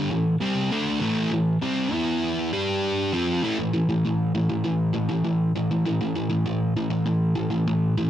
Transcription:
0.11 A2 E3
0.41 C3 G3 C4
0.72 D3 A3 D4
1.01 A2 E3 A3
1.32 A2 E3
1.62 C3 G3 C4
1.92 E3 B3 E4
2.53 G3 D4 G4
3.13 F3 C4 F4
3.44 A2 E3 A3
3.59 A2 E3
3.73 A2 E3
3.89 A2 E3
4.05 A2 E3
4.35 A2 E3
4.50 A2 E3
4.64 A2 E3
4.94 A2 E3
5.09 A2 E3
5.24 A2 E3
5.56 A2 E3
5.71 A2 E3
5.85 A2 E3
6.01 A2 E3
6.15 A2 E3
6.30 A2 E3
6.46 A2 E3
6.76 A2 E3
6.90 A2 E3
7.06 A2 E3
7.35 A2 E3
7.50 A2 E3
7.68 A2 E3
7.98 A2 E3

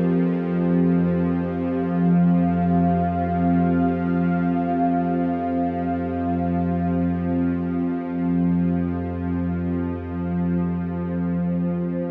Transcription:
Already playing: F2 F3 C4 G4 A#4
1.25 F5
10.82 C5

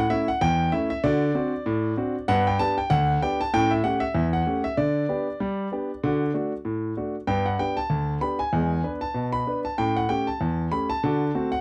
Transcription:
Already playing: F#5
0.10 A3 C#4 E4 E5
0.28 F#5
0.41 E2 G5
0.72 A3 C#4 E4 E5
0.90 E5
1.04 D3 F#4 D5
1.35 C4 D4 F#4
1.66 A2
1.97 C4 D4 F#4
2.28 G2 B3 F#5
2.47 G5
2.59 B3 D4 G4 A5
2.78 G5
2.90 D2 F#5
3.22 B3 D4 G4 G5
3.41 A5
3.54 A2 C#4 G5
3.71 E5
3.83 A3 C#4 G4 F#5
4.00 E5
4.15 E2
4.33 F#5
4.47 A3 C#4 G4
4.64 E5
4.77 D3 D5
5.09 B3 D4 G4
5.40 G3
5.72 B3 D4 G4
6.04 D3 F#4
6.34 A3 D4 F#4
6.65 A2
6.97 A3 D4 F#4
7.27 G2 B3 G5
7.46 F#5
7.59 B3 D4 G4 G5
7.77 A5
7.90 D2
8.21 B3 D4 G4 B5
8.39 G#5
8.53 E2 G#3
8.84 B3 D4 B4
9.01 A5
9.14 B2
9.33 B5
9.47 B3 D4 B4
9.65 A5
9.78 A2 C#4 G5
9.96 F#5
10.09 A3 C#4 G4 G5
10.27 A5
10.41 E2
10.72 A3 C#4 G4 B5
10.90 A5
11.04 D3 F#4
11.35 A3 C4 F#4
11.52 F#5

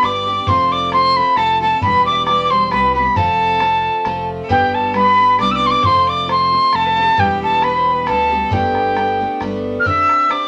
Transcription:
Already playing: D3
0.02 G1 G3 B3 D4 G4 D5 D6, bodhran
0.27 B3 D4 G4
0.47 F1 F3 A3 C4 F4 C5 C6, bodhran
0.59 bodhran
0.72 D5 D6
0.92 F3 A3 C4 F4 C5 C6, bodhran
1.15 A3 C4 F4 B5
1.36 F1 F3 A3 C4 F4 A4 A5, bodhran
1.61 A3 C4 F4 A4 A5
1.81 E1 E3 G3 B3 G4 B4 B5, bodhran
1.94 bodhran
2.06 D5 D6
2.12 D5 E5
2.26 E3 G3 B3 G4 D5 D6, bodhran
2.44 D6
2.49 G3 B3 G4 C5 C6
2.70 C2 E3 G3 B3 G4 B4 B5, bodhran
2.94 G3 B3 G4 B4 B5
3.15 F1 F3 A3 C4 F4 A4 A5, bodhran
3.28 bodhran
3.60 F3 A3 C4 F4, bodhran
4.05 F1 F3 A3 C4 F4, bodhran
4.44 A4
4.49 G1 G3 B3 D4 G4 G5, bodhran
4.62 bodhran
4.74 A4 A5
4.94 G3 B3 D4 G4 B4 B5, bodhran
5.17 B3 D4 G4
5.38 C2 G3 B3 D4 G4 D5 D6, bodhran
5.51 D5 E6
5.56 D6
5.66 D5 C6
5.71 D6
5.83 F1 F3 A3 C4 F4 C5 C6, bodhran
5.96 bodhran
6.08 D5 D6
6.28 F3 A3 C4 F4 C5 C6, bodhran
6.51 A3 C4 F4
6.72 F1 F3 A3 C4 F4 A4 A5, bodhran
6.85 A4 B4
6.96 A3 C4 F4
7.01 G4 A4
7.17 E1 E3 G3 B3 G4 G5, bodhran
7.30 bodhran
7.42 A4 A5
7.61 E3 G3 B3 G4 B4 B5, bodhran
7.77 C5
7.92 B4
8.01 B5
8.06 D2 E3 G3 B3 G4 A4 A5, bodhran
8.30 G3 B3 G4
8.51 G1 G3 A3 B3 D4 G4 G5, bodhran
8.64 bodhran
8.75 bodhran
8.95 G3 A3 B3 D4, bodhran
9.20 A3 B3 D4
9.40 G1 G3 A3 B3 D4, bodhran
9.80 F6
9.84 C4 D4 G4 C5 E5 E6, bodhran
10.09 bodhran
10.29 C4 D4 G4 C5 D5 D6, bodhran

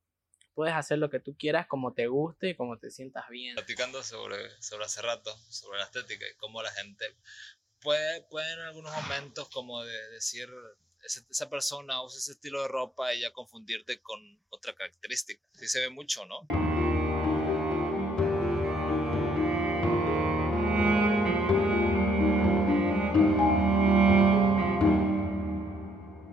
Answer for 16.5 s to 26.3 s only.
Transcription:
Already playing: D#4
16.52 D#2 D#3 D4 G4, frame drum
16.77 F4
17.24 D3 D#4, frame drum
17.47 D#3 G4
17.71 F4, frame drum
17.95 G3, frame drum
18.17 D#2 A#2 D3 G4 D5, frame drum
18.42 F4
18.64 D#3, frame drum
18.88 D3 D#4
19.12 F4, frame drum
19.35 F3 D#4
19.83 D#2 D#3 F3 F4, frame drum
20.07 G#4
20.31 frame drum
20.53 G#3 F4
20.78 F4, frame drum
21.02 G#4
21.25 F3
21.48 D#2 A#2 G#3 D4 G4, frame drum
21.72 F4
21.95 G3, frame drum
22.20 D#4
22.44 F4, frame drum
22.67 F3 D4
22.90 G#3
23.14 D#2 C3 G3 D#4 F4, frame drum
23.39 G#5
23.86 F4
24.10 F4, frame drum
24.33 G#4
24.58 F3
24.81 D#2 D#3 G3 D4 D#4 G4, frame drum

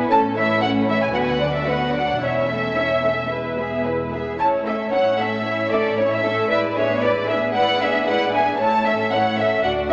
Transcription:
0.09 A1 A2 A3 C#4 A4 A5
0.35 E3 A3 E4 C#5 E5
0.61 A3 C#4 A4 F#5
0.87 E3 A3 E4 C#5 E5
1.02 G#5
1.13 D2 D3 B3 F#4 B4 F#5
1.21 G#5
1.28 F#5
1.40 F#3 D4 D5
1.54 E5
1.66 D3 B3 F#4 B4 F#5
1.93 F#3 D4 D5 F#5
2.20 E1 E2 C#4 E4 C#5 E5
2.48 A3 C#4 A4 E5
2.75 C#4 E4 C#5
3.03 A3 C#4 A4 E5
3.30 G#3 E4 B4
3.57 B3 G#4 E5
3.84 G#3 E4 B4
4.11 B3 G#4 E5
4.38 A1 A2 C#4 E4 C#5 A5
4.65 A3 C#4 A4 E5
4.92 C#4 E4 C#5 F#5
5.18 A3 C#4 A4 E5
5.45 C#4 E4 C#5
5.71 A3 C#4 A4 D5 E5
5.97 C#4 E4 C#5
6.12 E5
6.23 A3 C#4 A4 E5
6.50 G#3 E4 B4 D5 E5
6.75 B3 D4 G#4 C#5 E5
7.01 G#3 E4 B4 D5
7.27 B3 D4 G#4 E5
7.55 G#3 E4 B4 D5 F#5
7.81 B3 D4 G#4 E5
8.07 G#3 E4 B4 D5 F#5
8.33 B3 D4 G#4 E5 G#5
8.59 A1 A2 A3 E4 C#5 A5
8.85 C#4 A4 E5
9.11 A3 E4 C#5 F#5
9.37 C#4 A4 E5
9.63 D2 D4 F#4 D5 F#5
9.89 B3 D4 E5 F#5

